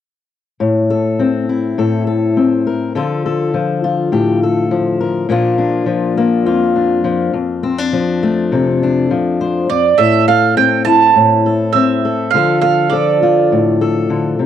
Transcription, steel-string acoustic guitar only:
0.60 1.77 A2 medium
0.90 1.78 A4 soft
1.19 2.36 C4 soft
1.49 2.92 E4 soft
1.78 2.92 A2 medium
1.78 2.06 A4 soft
2.07 2.66 A4 soft
2.37 2.92 C4 soft
2.67 2.92 A#4 soft
2.95 5.26 D3 medium
2.95 3.53 F3 soft
2.95 3.83 F4 soft
2.95 3.24 A4 medium
3.26 4.12 A4 medium
3.54 4.71 F3 soft
3.84 5.31 F4 soft
4.12 5.26 A2 medium
4.12 4.42 G4 soft
4.43 5.00 A4 soft
4.71 5.29 F3 soft
5.00 5.26 A#4 soft
5.29 6.47 A#2 medium
5.29 5.86 F3 soft
5.29 6.16 A#3 medium
5.29 5.58 D4 medium
5.29 6.46 F4 medium
5.58 6.74 D4 soft
5.86 7.03 F3 medium
6.17 7.31 A#3 medium
6.46 7.32 F2 medium
6.46 8.52 F4 soft
6.76 7.31 D4 soft
7.04 7.31 F3 medium
7.33 9.68 F2 medium
7.63 7.78 C4 medium
7.78 8.81 D4 soft
7.93 9.09 F3 medium
8.23 9.66 A3 soft
8.52 9.11 C3 medium
8.52 9.40 A4 soft
8.83 9.67 D4 medium
9.11 9.66 F3 soft
9.41 9.66 C5 medium
9.70 9.97 F2 medium
9.98 11.15 A2 medium
9.98 10.28 A4 medium
10.28 10.57 A4 medium
10.57 11.74 C4 soft
10.57 11.45 A4 soft
10.87 12.30 E4 soft
11.16 12.30 A2 soft
11.46 12.04 A4 soft
11.75 12.30 C4 medium
12.05 12.31 A4 soft
12.34 14.08 D3 medium
12.34 12.92 F3 soft
12.34 13.22 F4 soft
12.34 12.62 A4 medium
12.63 12.91 A4 medium
12.92 14.45 F3 soft
12.92 13.80 A4 medium
13.22 14.45 F4 soft
13.52 14.45 A2 medium
13.81 14.45 A4 soft
14.10 14.39 D3 soft
14.39 14.45 C3 soft

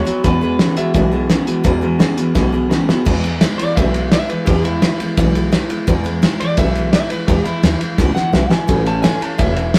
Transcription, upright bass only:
0.08 muted upright bass stroke medium
0.25 0.62 E2 loud
0.77 muted upright bass stroke medium
0.95 1.32 B1 medium
1.48 muted upright bass stroke medium
1.65 2.02 E2 loud
2.18 muted upright bass stroke medium
2.36 2.73 B1 medium
2.89 muted upright bass stroke medium
3.07 3.44 E2 loud
3.60 muted upright bass stroke medium
3.78 4.14 B1 medium
4.30 muted upright bass stroke medium
4.48 4.84 E2 loud
5.00 muted upright bass stroke medium
5.18 5.54 B1 medium
5.71 muted upright bass stroke medium
5.88 6.25 E2 loud
6.40 muted upright bass stroke medium
6.58 6.95 B1 medium
7.10 muted upright bass stroke medium
7.28 7.40 E2 loud
7.45 muted upright bass stroke medium
7.63 7.78 D#2 medium
7.81 muted upright bass stroke medium
7.99 8.13 C#2 medium
8.33 8.48 B1 medium
8.50 muted upright bass stroke medium
8.69 9.06 A1 loud
9.21 muted upright bass stroke medium
9.39 9.76 E1 medium

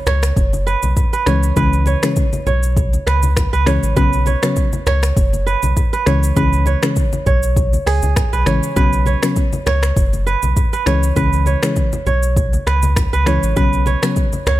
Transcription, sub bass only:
0.07 0.32 C#2 medium
0.36 0.76 F#1 loud
0.83 0.95 B1 loud
1.27 1.52 C#2 loud
1.57 1.96 C#2 loud
2.47 2.98 B1 medium
3.07 3.46 C#2 medium
3.53 3.79 C#2 medium
3.83 3.95 A1 medium
3.97 4.36 B1 loud
4.87 5.12 C#2 medium
5.17 5.56 F#1 loud
5.63 5.75 B1 medium
6.07 6.32 C#2 loud
6.37 6.76 C#2 loud
7.26 7.78 B1 loud
7.86 8.01 C#2 loud
8.03 8.15 C#2 medium
8.33 8.45 B1 medium
8.47 8.61 A1 loud
8.76 9.16 B1 loud
9.67 9.92 C#2 medium
9.96 10.36 F#1 loud
10.43 10.55 B1 loud
10.86 11.12 C#2 loud
11.16 11.56 C#2 medium
12.07 12.58 B1 medium
12.67 13.06 C#2 medium
13.13 13.39 C#2 medium
13.43 13.55 A1 medium
13.57 13.96 B1 loud
14.47 14.59 C#2 medium

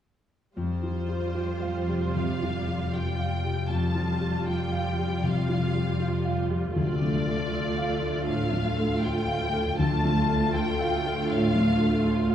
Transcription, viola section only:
0.56 3.66 G3 soft
0.56 3.66 F4 soft
3.71 6.74 G3 soft
3.71 6.74 F4 soft
6.77 9.78 A3 soft
6.77 9.75 F4 soft
9.79 12.34 A3 soft
9.79 12.34 F4 soft

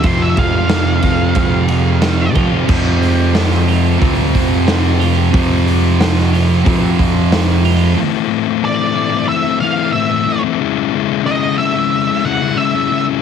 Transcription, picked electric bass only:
0.04 0.34 F2 medium
0.38 1.00 F2 loud
1.03 1.33 F2 medium
1.36 2.36 F2 medium
2.36 2.51 F3 medium
2.69 3.97 F2 medium
4.02 4.31 D2 medium
4.34 5.29 F2 medium
5.34 6.62 F2 loud
6.66 6.96 F2 medium
6.99 7.94 F2 medium

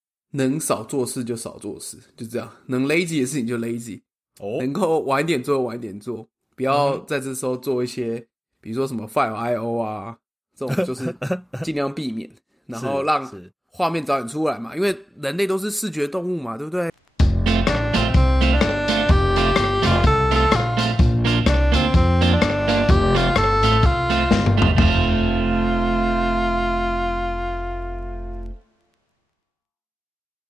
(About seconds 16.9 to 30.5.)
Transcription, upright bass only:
17.20 17.60 F1 loud
17.68 17.91 A1 loud
17.95 18.12 A#1 medium
18.15 18.55 C2 medium
18.62 19.02 G1 medium
19.09 19.50 F1 loud
19.57 19.80 G1 medium
19.83 20.01 F1 medium
20.04 20.45 C2 loud
20.52 20.92 A#1 medium
20.99 21.39 A#1 loud
21.46 21.69 C2 medium
21.73 21.90 D2 medium
21.94 22.34 F2 medium
22.41 22.82 G1 medium
22.89 23.29 F1 loud
23.36 23.63 G1 medium
23.63 23.80 A1 medium
23.84 24.24 C2 medium
24.31 24.71 G1 loud
24.79 28.48 F1 medium

